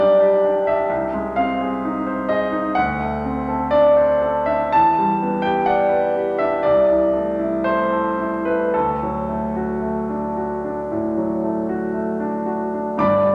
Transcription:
grand piano
Already playing: B1 G3 G4 D5 G5
0.00 D4
0.21 G4
0.44 D4
0.67 G4 E5
0.90 C2
1.13 G#3
1.36 C4 F5
1.60 G#4
1.85 D#4
2.07 C5
2.29 G#4 D#5
2.52 D#4
2.75 D2 F#5
3.00 A3
3.24 C4
3.49 A4
3.71 D4 D5
3.97 C5
4.22 A4
4.46 D4 E5
4.72 E2 A5
4.99 G3
5.22 B3
5.42 G4 G5
5.66 D5 F#5
5.89 B4
6.16 G4
6.38 D4 E5
6.63 C2 D5
6.91 E3
7.13 A3
7.39 E4
7.64 A3 C5
7.92 A4
8.18 E4
8.45 A3 B4
8.74 D2 A4
9.03 F#3
9.28 A3
9.56 F#4
9.82 A3
10.10 D4
10.37 F#4
10.64 D4
10.92 A2
11.18 F#3
11.44 A3
11.69 F#4
11.93 A3
12.20 D4
12.46 F#4
12.74 D4
12.97 G1 G2 D5 B5 D6

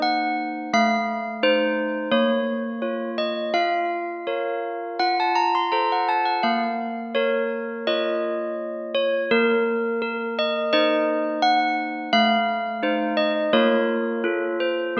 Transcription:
handbells
Already playing: A#3 D#4 C5
0.02 F#5
0.73 A3 F5
1.43 D#4 C5
2.12 A#3 C#5
2.82 F4 C#5
3.18 D#5
3.54 F4 F5
4.27 A#4 C#5
4.99 F4 F#5
5.20 A5
5.35 A#5
5.55 C6
5.72 A4 C5 A#5
5.92 F#5
6.09 A5
6.26 F#5
6.43 A#3 F5
7.15 A#4 C#5
7.87 F4 C#5 D#5
8.95 C#5
9.31 A#3 A#4
10.02 A#4
10.39 D#5
10.73 D#4 C5 D#5
11.42 F#5
12.13 A3 F5
12.83 D#4 C5
13.17 D#5
13.53 A#3 F4 A#4 C#5
14.24 F4 A4
14.60 C5

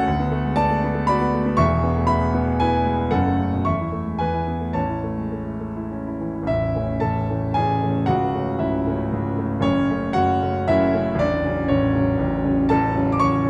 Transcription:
grand piano
Already playing: A4 F#5
0.07 D2
0.20 B3
0.32 A3
0.45 G#3
0.56 B3 D5 A5
0.70 A3
0.84 B3
0.94 A3
1.07 F#4 D5 B5
1.21 B3
1.34 A3
1.46 B3
1.57 E1 E2 E5 C#6
1.70 G#4
1.83 B3
1.97 A3
2.07 B3 E5 B5
2.21 G#4
2.34 B3
2.47 G#4
2.60 E4 B4 G#5
2.74 G#4
2.85 G#3
2.99 G#4
3.11 F#1 F#2 A4 F#5
3.26 A3
3.38 C#3
3.53 B2
3.65 E2 E5 C#6
3.80 E4
3.92 A3
4.07 G#3
4.19 E2 B4 G#5
4.33 E4
4.47 B3
4.61 A3
4.73 A1 C#5 A5
4.89 E4
5.04 A3
5.18 G#3
5.32 A3
5.46 E4
5.60 A3
5.76 E4
5.91 C#4
6.07 E4
6.20 E3
6.35 E4
6.43 A1
6.47 A0 E4 E5
6.76 E3 A3 C#4
7.00 A0 A1 A4 A5
7.30 E3 A3 C#4
7.54 A0 A1 G#4 G#5
7.82 E3 A3 C#4
8.06 C#1 C#2 F#4 F#5
8.34 C#3 A3 C#4
8.59 C#1 C#2 E4 E5
8.87 C#3 A3 C#4
9.12 C#1 C#2
9.37 C#3 A3 C#4
9.60 F#1 F#2 C#4 C#5
9.90 C#3 A3 C#4
10.13 F#1 F#2 F#4 F#5
10.42 C#3 A3 C#4
10.68 F#1 F#2 E4 E5
10.93 C#3 A3 C#4
11.14 A0 A1
11.19 D4 D5
11.45 C#3 F#3 C#4
11.68 A0 A1 C#4 C#5
11.95 C#3 F#3 C#4
12.19 A0 A1
12.44 C#3 F#3 C#4
12.69 A0 A1 A4 A5
12.96 C#3 F#3 C#4
13.12 D6
13.20 A0 A1 C#5 C#6
13.44 C#3 F#3 C#4

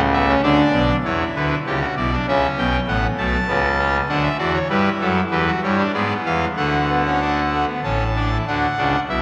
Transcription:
pipe organ
Already playing: C#2 C#3
0.13 B3 E5
0.28 C#4
0.43 D2 D3 D4 D5
0.72 B1 B2
1.04 E2 E3 E4 C#5
1.35 D2 D3 B4
1.66 C#2 C#3 G4 C#5
1.81 F#4
1.97 B1 B2 E4 D5
2.13 D4
2.27 C#2 C#3 C#4 E5
2.58 B1 B2 G5
2.87 A1 A2 B3 F#5
3.18 B1 B2 A3 A5
3.48 C#2 C#3 B3
3.78 C#4
4.09 D2 D3 D4 F#5
4.22 E5
4.39 E2 E3 F#4 D5
4.53 C#5
4.69 G2 G3 E4 B4
5.00 F#2 F#3 A4
5.30 E2 E3 G4 B4
5.47 F#4
5.62 G2 G3 E4 C#5
5.77 D4
5.94 G#2 G#3 B3 D5
6.25 E2 E3 F5
6.56 D2 D3 A3 F#5
6.90 B3
7.06 C#4
7.21 D4
7.52 A3
7.67 B3
7.84 A1 A2 C#4 A5
8.16 D4
8.32 E4
8.47 D2 D3 D4 F#5
8.77 C#2 C#3 D4
9.09 B1 B2 E4 E5

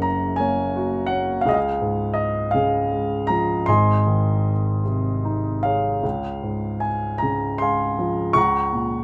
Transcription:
grand piano
Already playing: F#1 F#2 C#3 A#4 C#5 F#5
0.02 A#5
0.36 A#3 C#5 G#5
0.76 F#4
1.06 C#4 F#5
1.41 G#4 F5
1.46 C#2 D#5
1.54 G#4 F5
1.81 G#2
2.14 D#5
2.51 C#3 G#4 F5
2.92 G#3
3.27 F3 A#5
3.66 G#1 G#2 D#5 G#5 C6
4.07 D#3
4.85 C3
5.25 D#4
5.63 G#3 G#4 C#5 F5
6.03 C#2
6.43 G#2
6.80 G#5
7.18 A#5
7.22 C#3
7.58 G#3 F5 G#5 C6
7.99 F3
8.33 C#2 F#5 A#5 C#6
8.72 A#2

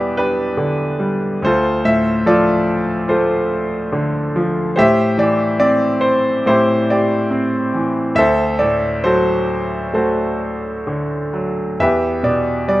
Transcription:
grand piano
Already playing: E2 B2 G3 B3 G4 B4 D5 E5
0.17 D4 G4 B4
0.57 D3
0.99 G3
1.42 D2 F4 A4 C5
1.85 A2 E5
2.26 F3 F4 A4 D5
3.08 A3 F4 A4 C5
3.92 D3
4.36 F3
4.76 A2 G4 C5 E5
5.18 E3 D5
5.60 C4 D5
6.01 C5
6.46 A2 E4 G4 C5
6.90 G4 D5
7.31 C4
7.74 E3
8.15 D2 A4 C5 E5
8.59 A2 D5
9.04 F#3 F#4 A4 C5
9.94 A3 F#4 A4 C5
10.87 D3
11.33 F#3
11.80 E2 G4 B4 E5
12.23 B2 D5
12.68 G3 D5

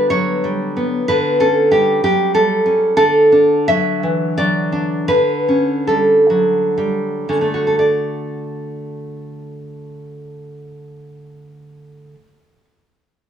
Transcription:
nylon-string guitar
Already playing: D3 G3 B3
0.10 F#3 C#5
0.44 G3
0.77 B3
1.08 D3 B4
1.40 C#4 A4
1.71 G3 G4
2.04 F#3 G4
2.35 G3 A4
2.66 C#4
2.97 D3 A4
3.32 D4
3.68 F#3 E5
4.03 E3
4.38 F#3 D5
4.72 D4
5.08 D3 B4
5.48 C#4
5.87 G3 A4
6.30 F#3
6.78 G3
7.29 D3 C#4
7.41 A3
7.54 F#4
7.67 A4
7.79 D5

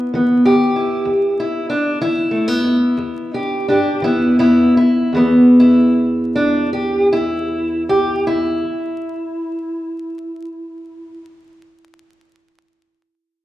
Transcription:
steel-string acoustic guitar
Already playing: B3 E4
0.14 E3 B3
0.45 G4
0.76 E4
1.05 E2
1.40 E4
1.70 D4
2.01 E3 E4
2.31 A3
2.48 B3
2.64 E4
2.97 E2
3.34 D4 G4
3.68 D4 G4
4.02 E3 B3 E4
4.39 B3 E4
4.77 E4
5.12 E2 E3
5.17 B3
5.60 E4
6.35 D4
6.73 G4
7.13 E4
7.89 G4
8.27 E4

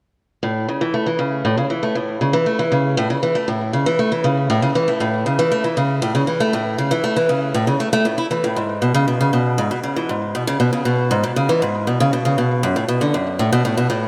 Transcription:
steel-string acoustic guitar
0.43 A2
0.69 C#3
0.81 E3
0.94 A3
1.06 E3
1.19 C#3
1.45 A2
1.57 C#3
1.70 E3
1.83 A3
1.95 A2
2.21 C#3
2.33 E3
2.46 A3
2.59 E3
2.72 C#3
2.97 A2
3.10 C#3
3.23 E3
3.35 A3
3.48 A2
3.73 C#3
3.86 E3
3.99 A3
4.12 E3
4.24 C#3
4.50 A2
4.62 C#3
4.75 E3
4.88 A3
5.00 A2
5.26 C#3
5.39 E3
5.52 A3
5.64 E3
5.77 C#3
6.02 A2
6.15 C#3
6.27 E3
6.40 A3
6.53 A2
6.78 C#3
6.91 E3
7.04 A3
7.16 E3
7.29 C#3
7.54 A2
7.67 C#3
7.80 A3
7.93 A3
8.05 A2
8.18 E4
8.31 E3
8.44 A2
8.56 G#2
8.82 B2
8.94 C#3
9.08 B2
9.21 C#3
9.33 B2
9.58 G#2
9.71 B2
9.83 C#3
9.96 E3
10.09 G#2
10.35 B2
10.47 C#3
10.60 B2
10.73 C#3
10.85 B2
11.11 G#2
11.24 B2
11.36 C#3
11.49 E3
11.62 G#2
11.87 B2
12.00 C#3
12.13 B2
12.25 C#3
12.38 B2
12.63 F#2
12.76 A2
12.88 B2
13.01 D3
13.14 F#2
13.39 A2
13.52 B2
13.65 A2
13.77 B2
13.90 A2

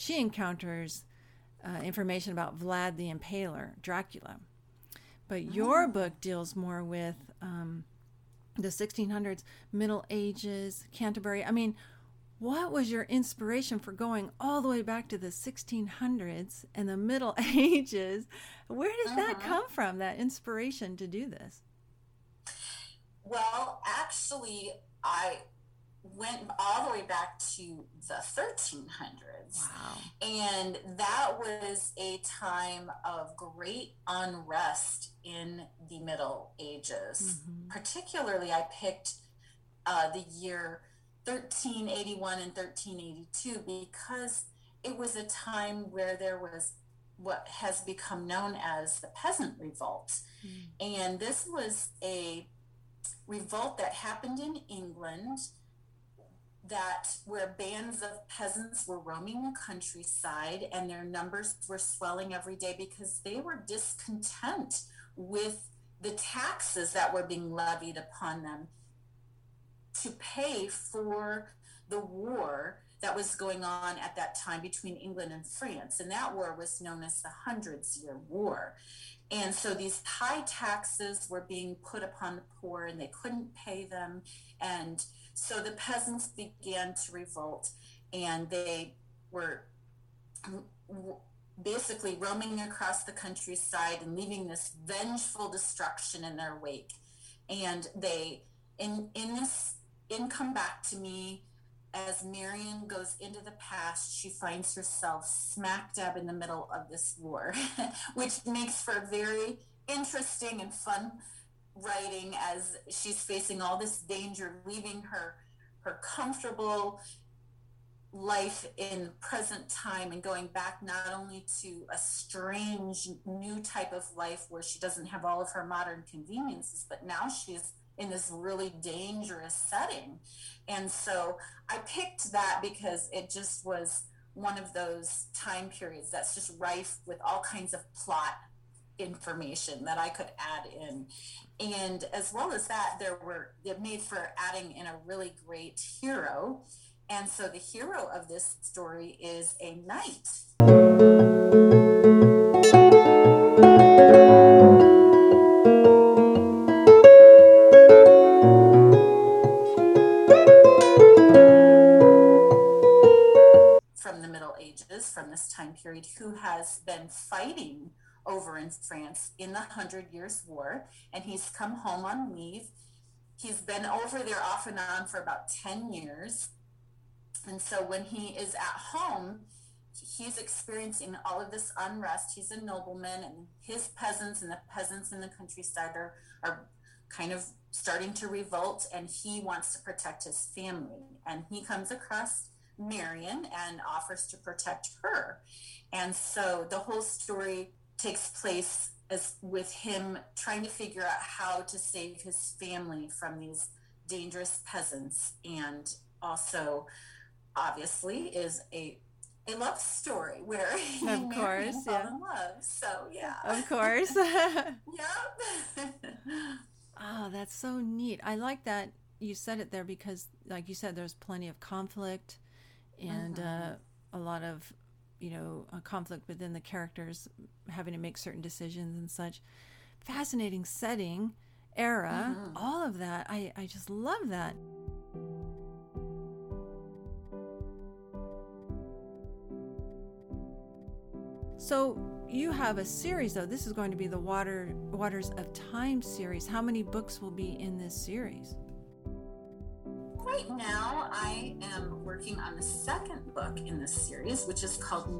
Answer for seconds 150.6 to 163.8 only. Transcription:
steel-string acoustic guitar
150.67 B2 F#3 A3
150.99 A3
151.19 B2
151.52 A3
151.71 B2 A4
152.04 A3
152.22 B2
152.54 F#4
152.63 A4
152.73 B2 F#4
152.92 A4
153.05 D#4
153.24 B2
153.57 A3
153.63 F#4
153.76 B2 F#4
153.98 C#4
154.08 A3
154.14 F#4
154.28 A2
154.59 G#2
154.79 F#2 E4
155.13 E4
155.31 F#2
155.65 A#3
155.84 F#2 A#4
156.17 A#3
156.35 F#2
156.68 E4
156.87 F#2 A4
157.04 C#5
157.20 E4
157.38 F#2
157.71 C#4 C#5
157.89 F#2 A4
158.06 F#4
158.42 A#2
158.73 B2
158.92 C#3 G#4
159.44 C#3
159.77 F4
159.95 C#3 G#4
160.28 F4 E5
160.47 C#3 C#5
160.64 C5
160.78 F4 B4
160.97 C#3 A4
161.17 E4
161.29 F3
161.34 C#4
161.48 C#3
162.00 C#3 B4
162.51 C#3
162.83 B4
163.03 F#2 A#4
163.35 C#5
163.54 F#2

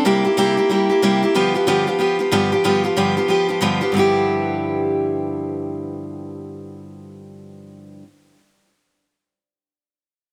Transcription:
steel-string acoustic guitar
0.05 C3 G3 A#3 E4 G4
0.24 A#3 E4 G4
0.37 C3 G3 A#3 E4 G4
0.57 A#3 E4 G4
0.69 G3 A#3 E4 G4
0.90 A#3 E4 G4
1.02 C3 G3 A#3 E4 G4
1.22 A#3 E4 G4
1.35 G2 D3 F3 B3 F4 G4
1.54 F3 B3 F4 G4
1.67 G2 D3 F3 B3 F4 G4
1.87 F3 B3 F4 G4
1.99 F3 B3 F4 G4
2.19 F3 B3 F4 G4
2.32 G2 D3 F3 B3 F4 G4
2.52 F3 B3 F4 G4
2.64 G2 D3 F3 B3 F4 G4
2.84 F3 B3 F4 G4
2.96 G2 D3 F3 B3 F4 G4
3.17 F3 B3 F4 G4
3.28 F3 B3 F4 G4
3.49 F3 B3 F4 G4
3.61 G2 D3 F3 B3 F4 G4
3.81 F3 B3 F4 G4
3.92 G2 D3 F3
3.97 B3 E4 G4

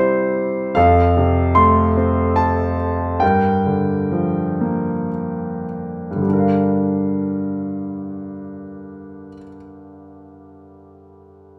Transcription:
grand piano
Already playing: C3 G3 E4 G4 C5 D5
0.75 F2 A4 F5
1.17 C3
1.55 A3 C6
1.97 C4
2.36 A5
3.20 G2 A#4 G5
3.66 D3
4.12 F3
4.61 A#3
6.11 G2
6.16 D3
6.22 G3
6.27 D4
6.33 A#4
6.39 F5

